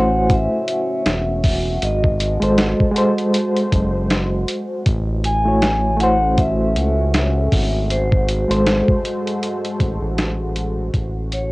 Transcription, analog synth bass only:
Already playing: A1
1.06 E1
1.82 G#1
2.42 G#1
3.73 F#1
4.86 A1
6.75 C#2
7.52 G#1
8.50 G#1
9.80 A1
10.02 A1
10.94 A1

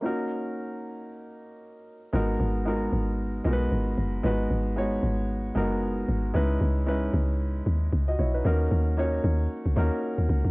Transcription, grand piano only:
0.01 A#3 C#4 D#4 F#4
0.05 A#4
2.13 G#3 B3 D#4 F#4 A#4
2.65 G#3 B3 D#4 F#4 A#4
3.44 G#3 B3 D#4 F#4 A#4
3.53 B4
4.23 G#3 B3 D#4 F#4 B4
4.76 G#3 B3 D#4 F#4 C#5
5.55 G#3 B3 D#4 F#4 A#4
6.34 G#3 C#4 D#4 E4 B4
6.86 G#3 C#4 D#4 E4 B4
8.08 F#4 D#5
8.19 E4 C#5
8.34 D#4 B4
8.44 A#3 C#4 D#4 F#4 A#4
8.97 A#3 C#4 D#4 F#4 C#5
9.76 A#3 C#4 D#4 F#4 A#4

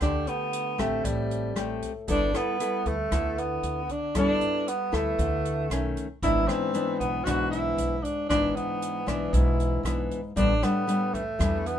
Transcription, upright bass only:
0.01 D2
0.79 A1
1.05 A1
1.56 A1
2.08 G1
2.86 D2
3.12 D2
3.63 D2
4.15 G1
4.93 D2
5.19 D2
5.70 B1
6.23 G#1
7.00 B1
7.26 B1
7.78 B1
8.30 G#1
9.07 B1
9.33 B1
9.83 B1
10.37 A1
11.14 E2
11.40 E2

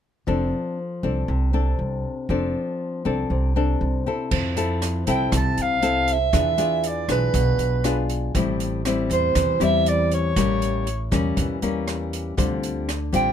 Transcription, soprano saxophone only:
5.10 G5
5.37 A5
5.62 F5
6.13 E5
6.88 D5
7.12 B4
9.13 C5
9.64 E5
9.89 D5
10.14 C#5
13.16 G5

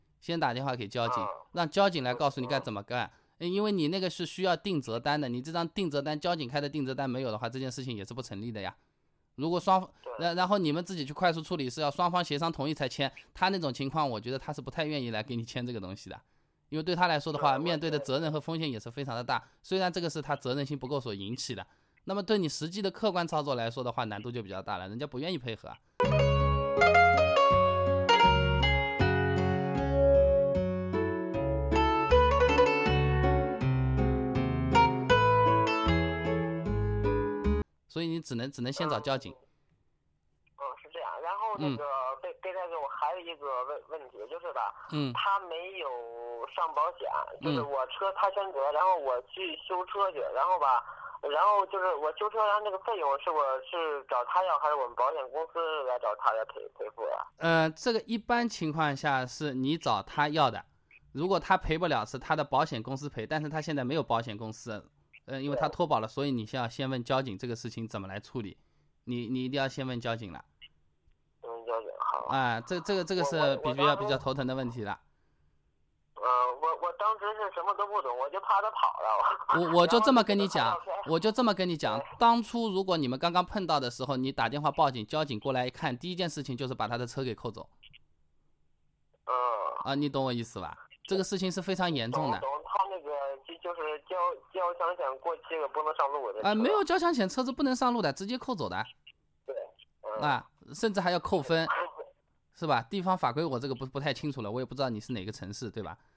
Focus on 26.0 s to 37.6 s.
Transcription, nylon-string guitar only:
26.02 G#3
26.40 C#4
26.77 G#4
27.13 C#4
27.50 F#3
27.86 C#4
28.23 F#3
28.60 C#4
28.99 C#3
29.36 F#3
29.75 C#4
30.14 F#3
30.55 F#3
30.93 E4 F#4 A4
31.34 C#3
31.71 E4 F#4 A4
32.09 D3
32.47 C#4 D4 F#4
32.86 A3
33.23 C#4 D4 F#4
33.61 C3
33.97 G#3 C4 F#4
34.35 C3
34.71 G#3 C4 F#4
35.09 A3
35.46 E4 C#5
35.86 E3
36.25 E4 A4 C#5
36.65 G#3
37.04 D4 G#4 B4
37.44 G#3

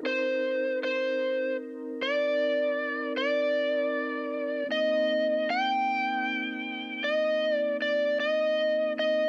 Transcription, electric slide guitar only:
0.06 C5
0.84 C5
2.02 D5
3.17 D5
4.72 D#5
5.50 G5
7.04 D#5
7.54 D5
7.82 D5
8.20 D#5
8.99 D#5

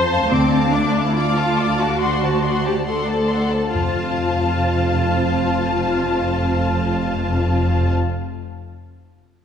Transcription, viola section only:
Already playing: C5
0.30 C4
0.72 D4
1.06 E4
1.16 F4
1.79 F#4
2.67 G4
2.88 A4
3.75 F4

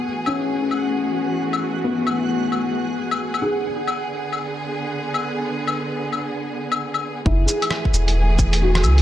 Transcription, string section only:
Already playing: G#4
0.04 E3 A3 F#4
1.84 G#4
3.65 D3 B3
7.26 A3 G#4

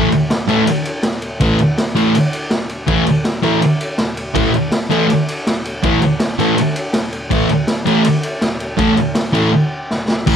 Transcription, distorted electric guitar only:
0.48 A2 E3 A3
1.40 A2 E3 A3
1.95 A2 E3 A3
2.87 A2 E3 A3
3.42 A2 E3 A3
4.35 A2 E3 A3
4.90 A2 E3 A3
5.84 A2 E3 A3
6.39 A2 E3 A3
7.31 A2 E3 A3
7.86 A2 E3 A3
8.78 A2 E3 A3
9.33 A2 E3 A3
10.27 A2 E3

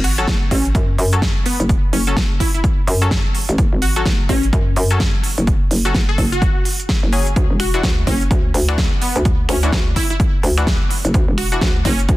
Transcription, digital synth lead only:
0.04 F#4
0.18 F#4
0.51 C#4
1.46 B3
1.93 C#4
2.07 C#4
2.40 E4
2.55 E4
3.82 F#4
3.96 F#4
4.29 C#4
5.85 F#4
6.09 A4
6.32 F#4
7.60 F#4
7.74 F#4
8.07 C#4
9.02 B3
9.49 C#4
9.63 C#4
9.96 E4
10.10 E4
11.38 F#4
11.52 F#4
11.85 C#4

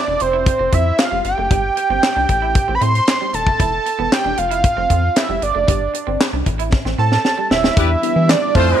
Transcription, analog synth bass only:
0.08 E1
0.21 F1
0.60 F1
0.73 F2
1.12 F1
1.25 G1
1.38 F#1
1.51 G1
1.90 G1
2.16 C2
2.29 A1
2.69 A1
2.81 A2
3.33 D#1
3.60 E1
3.99 E1
4.25 E1
4.38 F1
4.77 F1
4.90 F2
5.29 F1
5.42 G1
5.55 F#1
5.68 G1
6.07 G1
6.33 C2
6.47 A1
6.85 A1
6.98 A2
7.51 D#1
7.77 E2
8.16 E3
8.55 F2

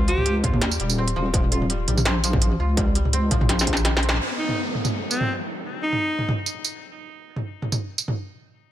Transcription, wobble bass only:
Already playing: C#2
0.44 D#2
0.80 D#1
1.16 D#1
1.34 D#1
1.88 A#1
2.60 C#2
3.31 A#1

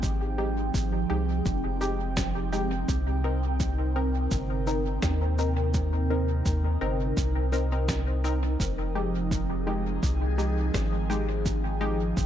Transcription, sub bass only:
Already playing: G#1
0.74 G#1
1.10 C2
1.46 F1
2.88 C2
4.32 G1
5.03 D#2
6.46 D#2
6.82 G1
7.17 C2
8.60 F1
10.03 C2
10.74 G#1
12.17 G#1

